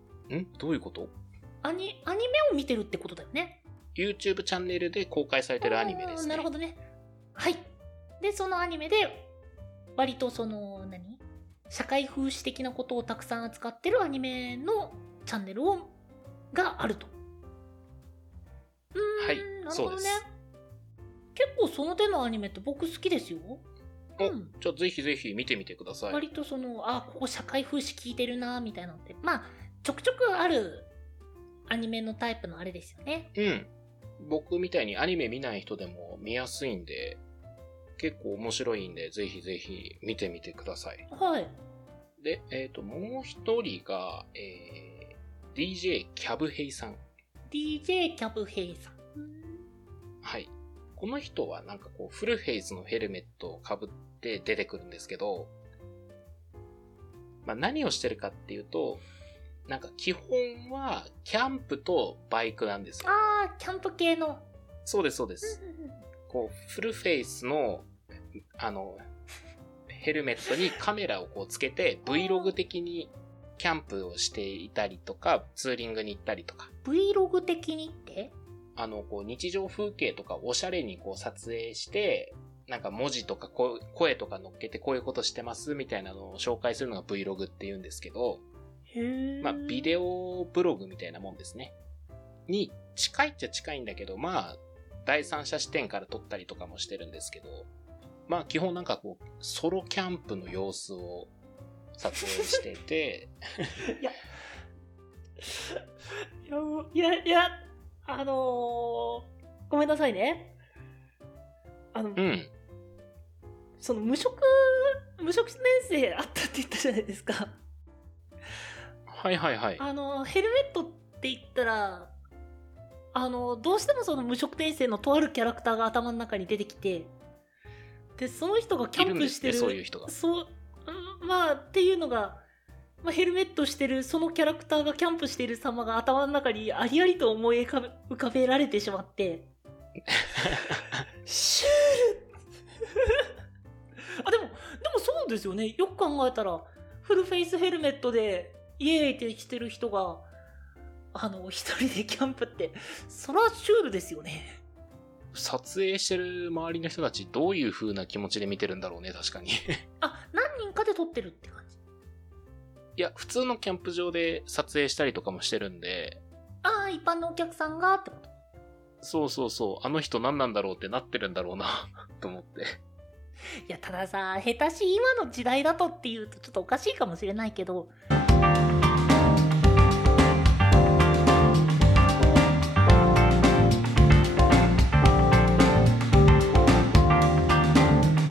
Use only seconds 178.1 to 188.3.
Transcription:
Already playing: G5
178.17 C4 F4, muted clean electric guitar stroke
178.28 D#2 D3 G3 C4 F4, muted clean electric guitar stroke, kick, hi-hat pedal, ride
178.42 A#3 D4 G4
178.55 ride
178.70 muted clean electric guitar stroke
178.82 D#2 F3 A#3 D4 G4, hi-hat pedal, ride
178.96 muted clean electric guitar stroke, snare, ride
179.09 D3 F3 G3 A#3 C4 D4 D#4 G4, snare, ride
179.25 D2
179.37 D#3 C4 G4, hi-hat pedal, ride
179.51 muted clean electric guitar stroke, ride
179.62 G2 D3 G3 C4 G4, muted clean electric guitar stroke, kick, ride
179.77 F3 A#3 D4 G4, kick, snare
179.91 muted clean electric guitar stroke, hi-hat pedal, ride
180.05 D3 G3 C4 G4, muted clean electric guitar stroke, muted fingered electric bass stroke, kick, ride
180.18 D#2 F3 A#3 D4 G4, snare, ride
180.32 C4 G4, muted clean electric guitar stroke
180.46 muted clean electric guitar stroke, kick, hi-hat pedal, ride
180.60 G2 A#3 D4 G4
180.71 D#2 D3 G3 C4 F4, kick, ride
180.86 muted clean electric guitar stroke
180.99 D#2 F3 A#3 D4 G4, hi-hat pedal, ride
181.14 muted clean electric guitar stroke, snare, ride
181.26 D3 F3 G3 A#3 C4 D4 F4 G4, snare, ride
181.41 D2
181.53 D#3 C4 F4, hi-hat pedal, ride
181.68 muted clean electric guitar stroke, snare, ride
181.79 G2 D3 G3 C4 D4, muted clean electric guitar stroke, kick, ride
181.96 F3 A#3 D4 G4, kick, snare
182.07 G5, muted clean electric guitar stroke, hi-hat pedal, ride
182.19 D3 G3 C4 D#4, muted fingered electric bass stroke, kick, ride
182.23 muted clean electric guitar stroke
182.33 D#2 F3 A#3 D4 G4 D5, snare, ride
182.47 C4 D4, muted clean electric guitar stroke
182.62 muted clean electric guitar stroke, hi-hat pedal, ride
182.76 G2 A#3 D4 G4
182.86 A#1 D3 F3 G3 C4 D4 F4 A4, kick, ride
183.03 muted clean electric guitar stroke
183.16 A#1 F3 C4 D4 A4, hi-hat pedal, ride
183.30 muted clean electric guitar stroke, snare, ride
183.42 D3 F3 G3 C4 D4 F4 A4, snare, ride
183.59 A1
183.70 A#2 C4 F4, hi-hat pedal, ride
183.84 muted clean electric guitar stroke, snare, ride
183.96 D2 D3 G3 C4 F4, muted clean electric guitar stroke, kick, ride
184.10 F3 C4 D4 A4, kick, snare
184.23 muted clean electric guitar stroke, hi-hat pedal, ride
184.37 D3 G3 C4 F4, muted clean electric guitar stroke, muted fingered electric bass stroke, kick, ride
184.50 A#1 F3 C4 D4 A4, snare, ride
184.64 C4 F4, muted clean electric guitar stroke
184.78 muted clean electric guitar stroke, kick, hi-hat pedal, ride
184.93 D2 C4 D4 A4
185.02 A#1 D3 G3 C4 G4, kick, ride
185.19 muted clean electric guitar stroke
185.32 A#1 F3 C4 D4 A4, hi-hat pedal, ride
185.46 muted clean electric guitar stroke, ride
185.58 D3 F3 G3 C4 D4 A4, snare, ride
185.75 A1
185.85 A#2 C4 D4, hi-hat pedal, ride
186.01 muted clean electric guitar stroke, snare, ride
186.12 D2 D3 G3 C4 G4, muted clean electric guitar stroke, kick, ride
186.28 F3 C4 D4 A4, kick
186.39 muted clean electric guitar stroke, hi-hat pedal, ride
186.53 D3 G3 C4 F4, muted clean electric guitar stroke, muted fingered electric bass stroke, kick, ride
186.67 A#1 F3 C4 D4 A4, snare, ride
186.80 C4 G4, muted clean electric guitar stroke
186.93 D#2 D3 G3 C4 F4, muted clean electric guitar stroke, kick, hi-hat pedal, ride
187.10 A#3 D4 G4
187.22 ride
187.38 muted clean electric guitar stroke
187.49 D#2 F3 A#3 D4 G4, hi-hat pedal, ride
187.64 muted clean electric guitar stroke, snare, ride
187.75 D3 F3 G3 A#3 C4 D4 G4, snare, ride
187.90 D2
188.02 D#3 C4 F4, hi-hat pedal, ride
188.17 muted clean electric guitar stroke, snare, ride

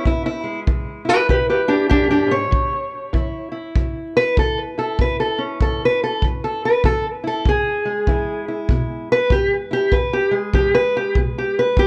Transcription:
Already playing: E4
0.05 E2 E4, kick
0.26 E4
0.44 G#3
0.67 E3, kick
1.05 E4 G4
1.09 B4
1.29 B2 G4 B4, kick
1.50 G4 B4
1.68 D4 G4
1.90 F#2 D4 G4, kick
2.11 D4 G4
2.27 G#2
2.31 C#5
2.51 A2, kick
3.13 E3 E4, kick
3.52 E4
3.75 E3, kick
4.17 B4
4.37 E3 A4, kick
4.78 E4 A4
4.99 A2 B4, kick
5.20 A4
5.38 C#4
5.61 E3 A4, kick
5.85 B4
6.04 A4
6.22 E3, kick
6.44 A4
6.65 B4
6.84 E3 A4, kick
7.24 E4 A4
7.46 E2 G#4, kick
7.85 G#3
8.07 E3 E4, kick
8.48 E4
8.69 B2, kick
9.12 B4
9.30 E3 G4, kick
9.71 E4 G4
9.92 E2 B4, kick
10.13 G4
10.31 G#3
10.54 E3 G4, kick
10.75 B4
10.97 G4
11.15 B2, kick
11.38 G4
11.59 B4
11.77 E3 G4, kick

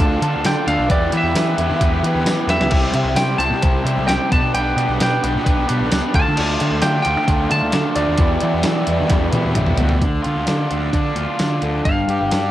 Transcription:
Already playing: A5
0.00 D2 D3 D4 F4 A4
0.22 D3 D4 F4 A4, closed hi-hat
0.36 D2
0.45 D3 D4 F4 A4 G5, snare, closed hi-hat, tambourine
0.67 D2 D3 D4 F4 A4 F5, closed hi-hat
0.78 B1
0.89 E2 E3 B3 E4 G4 B4 D5, kick, closed hi-hat
1.11 E3 B3 E4 G4 B4, closed hi-hat
1.17 E5
1.23 E2
1.35 E3 B3 E4 G4 B4, snare, closed hi-hat, tambourine
1.58 E2 E3 B3 E4 G4 B4, closed hi-hat
1.70 E3
1.81 E2 E3 B3 E4 G4 B4, kick, closed hi-hat
2.03 E3 B3 E4 G4 B4, closed hi-hat
2.14 E2
2.25 E3 B3 E4 G4, snare, closed hi-hat, tambourine
2.30 B4
2.47 E2 E3 B3 E4 G4 B4 E5, snare, closed hi-hat
2.60 C#2, snare
2.71 C2 C3 G3 C4 E4 G4 C5, kick, crash
2.94 C3 G3 C4 E4 G4 C5, closed hi-hat
3.04 C2
3.15 C3 G3 C4 E4 G4 G5, snare, closed hi-hat, tambourine
3.19 C5
3.38 C2 C3 G3 C4 E4 G4 C5 A5, closed hi-hat
3.50 C3
3.61 C2 C3 G3 C4 E4 G4 C5, kick, closed hi-hat
3.84 C3 G3 C4 E4 G4 C5, closed hi-hat
3.97 C2
4.07 C2 C3 G3 C4 E4 G4 C5 G5, snare, closed hi-hat, tambourine
4.30 B1 B3 D4 G4 B4 A5, kick, closed hi-hat
4.42 B2
4.54 B1 B3 D4 G4 B4 G5, closed hi-hat
4.76 B2 B3 D4 G4 B4, closed hi-hat
4.88 B1
4.99 B2 B3 D4 G4 B4 G5, snare, closed hi-hat, tambourine
5.23 B1 B3 D4 G4 B4, closed hi-hat
5.36 B2
5.44 B1 B3 D4 G4 B4, kick, closed hi-hat
5.67 B2 B3 D4 G4 B4, closed hi-hat
5.81 B1
5.90 C#2 B3 D4 G4 B4, snare, closed hi-hat, tambourine
6.14 D2 D3 A3 D4 F4 A5, kick, closed hi-hat
6.28 D3
6.36 D2 D3 A3 D4 F4, crash
6.60 D3 A3 D4 F4, closed hi-hat
6.71 D2
6.82 D3 A3 D4 F4 G5, snare, closed hi-hat, tambourine
7.02 D2 D3 A3 G5, closed hi-hat
7.07 D4 F4
7.17 D3
7.28 D2 D3 A3 D4 F4, kick, closed hi-hat
7.50 D3 A3 D4 F4 A5, closed hi-hat
7.62 D2
7.72 D3 A3 D4 F4, snare, closed hi-hat, tambourine
7.96 D2 D3 A3 D4 F4 D5, closed hi-hat
8.08 D#2
8.18 E2 B2 E3 G3 B3 E4, kick, closed hi-hat
8.41 E2 B2 E3 G3 B3 E4, closed hi-hat
8.54 E2
8.63 E2 B2 E3 G3, snare, closed hi-hat, tambourine
8.67 B3 E4
8.87 E2 B2 E3 G3 B3 E4, closed hi-hat
9.00 E3
9.09 E2 B2 E3 G3 B3 E4, kick, snare, closed hi-hat
9.32 E2 B2 E3 G3 B3 E4, closed hi-hat, high tom
9.45 E2
9.55 B1 E2 B2 E3 G3 B3 E4, closed hi-hat, mid tom
9.66 mid tom
9.77 D2 E2 B2 E3 G3 B3 E4, closed hi-hat, floor tom
9.89 floor tom
10.01 D2 D3, kick, closed hi-hat
10.22 D3 F4, closed hi-hat
10.36 D2
10.46 D3 D4, snare, closed hi-hat, tambourine
10.70 D2 D3, closed hi-hat
10.93 D3 D4, kick, closed hi-hat
11.16 D2 F4, closed hi-hat
11.39 D3 D4, snare, closed hi-hat, tambourine
11.62 D2 D3, closed hi-hat
11.85 G1 G2 F5, kick, closed hi-hat
12.08 G2 G4, closed hi-hat
12.21 G1
12.31 G2 D4, snare, closed hi-hat, tambourine

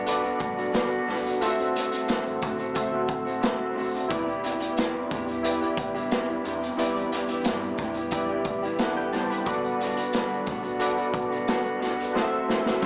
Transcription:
Already playing: B1 G3 B3 D4 F#4 A4 B4 D5
0.06 F#4 A4 B4 D5, closed hi-hat
0.23 B3 D4 F#4, closed hi-hat
0.40 F#1, kick, closed hi-hat
0.57 B3 D4 F#4, closed hi-hat
0.73 G1 G3 B3 D4 F#4, snare, closed hi-hat
0.90 B3 D4 F#4, closed hi-hat
1.07 B1 G3 B3 D4 F#4, snare, open hi-hat
1.26 closed hi-hat
1.40 D1 D3 A3 C4 E4 F4 F#4 A4 C5 E5, closed hi-hat
1.47 F#4
1.59 A3 C4 F#4, closed hi-hat
1.75 D1 D3 A3 C4 F#4, closed hi-hat
1.91 A3 C4 F#4, closed hi-hat
2.08 A1 D3 A3 C4 F#4, snare, closed hi-hat
2.26 closed hi-hat
2.42 F#1 D3 A3 C4 F#4, kick, closed hi-hat
2.58 A3 C4 F#4, closed hi-hat
2.74 F#4 A4 C5 E5, kick, closed hi-hat
2.91 A3 C4 F#4
3.08 D1, kick, closed hi-hat
3.25 A3 C4 F#4, closed hi-hat
3.41 D1 D3 A3 C4 F#4, snare, closed hi-hat
3.58 A3 C4 F#4
3.75 B1 D3 A3 C4 F#4, open hi-hat
3.95 closed hi-hat
4.08 C2 C3 E3 G3 B3 D4 E4 G4 B4 D5, kick, closed hi-hat
4.26 B3 E4 G4, closed hi-hat
4.43 C2 C3 B3 E4 G4, closed hi-hat
4.60 B3 E4 G4, closed hi-hat
4.77 C2 C3 B3 E4 G4, snare, closed hi-hat
5.11 E2 C3 B3 E4 G4, kick, closed hi-hat
5.26 B3 E4 G4, closed hi-hat
5.43 E4 G4 B4 D5, closed hi-hat
5.61 B3 E4 G4, closed hi-hat
5.77 B1, kick, closed hi-hat
5.95 B3 E4 G4, closed hi-hat
6.11 C2 C3 B3 E4 G4, snare, closed hi-hat
6.28 B3 E4 G4, closed hi-hat
6.44 E2 C3 B3 E4 G4, closed hi-hat
6.63 closed hi-hat
6.77 C2 C3 B3 E4 G4 B4 D5, closed hi-hat
6.96 closed hi-hat
7.11 C2 C3 B3 E4 G4, closed hi-hat
7.28 B3 E4 G4, closed hi-hat
7.44 G2 C3 B3, snare, closed hi-hat
7.48 E4 G4
7.62 closed hi-hat
7.78 E2 C3 B3, kick, closed hi-hat
7.82 E4 G4
7.94 G4, closed hi-hat
7.98 B3 E4
8.11 E4 G4 B4 D5, kick, closed hi-hat
8.29 B3 E4 G4
8.44 C2, kick, closed hi-hat
8.63 B3 E4 G4, closed hi-hat
8.79 C2 C3 B3 E4 G4 A4 F#5, snare, closed hi-hat
8.96 B3 E4 G4 B4 G5, closed hi-hat
9.12 F#1 C3 B3 E4 G4 C5 A5, snare, closed hi-hat
9.30 D5 B5, closed hi-hat
9.46 G1 G3 B3 D4 F#4 A4 B4 D5, kick, closed hi-hat
9.64 closed hi-hat
9.79 G1 G3 B3 D4 F#4, closed hi-hat
9.96 B3 D4 F#4, closed hi-hat
10.13 G1 G3 B3 D4 F#4, snare, closed hi-hat
10.31 closed hi-hat
10.46 B1 G3 B3 D4, kick, closed hi-hat
10.51 F#4
10.63 B3 D4 F#4, closed hi-hat
10.79 F#4 A4 B4 D5, closed hi-hat
10.97 B3 D4 F#4, closed hi-hat
11.13 F#1, kick, closed hi-hat
11.30 B3 D4 F#4, closed hi-hat
11.47 G1 G3 B3 D4 F#4, snare, closed hi-hat
11.63 B3 D4 F#4, closed hi-hat
11.79 B1 G3 B3 D4 F#4, snare, closed hi-hat
12.00 closed hi-hat
12.13 D1 D3 A3 C4 E4 F#4 A4 C5 D#5, snare
12.22 E5
12.31 A3 C4 F#4
12.48 D1 D3 A3 C4 F#4, snare
12.64 A3 C4 F#4, snare
12.81 A1 D3 A3

